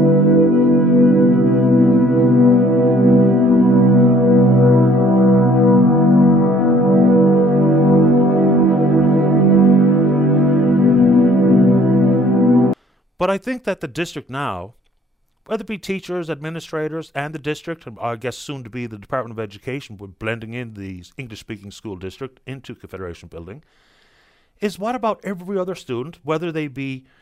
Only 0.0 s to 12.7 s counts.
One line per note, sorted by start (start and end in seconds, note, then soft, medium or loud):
0.00 0.53 D3 medium
0.00 12.73 G3 medium
0.00 12.73 B3 medium
0.00 12.73 E4 medium
0.00 12.73 B4 medium
0.54 5.53 C3 medium
5.51 10.51 D3 medium
10.54 12.73 C3 medium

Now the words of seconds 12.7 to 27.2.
But I think that the district now whether it be teachers, administrators, and the district, and I guess soon to be the Department of Education, with blending in the English speaking school district into Confederation Building, is what about every other student, whether they be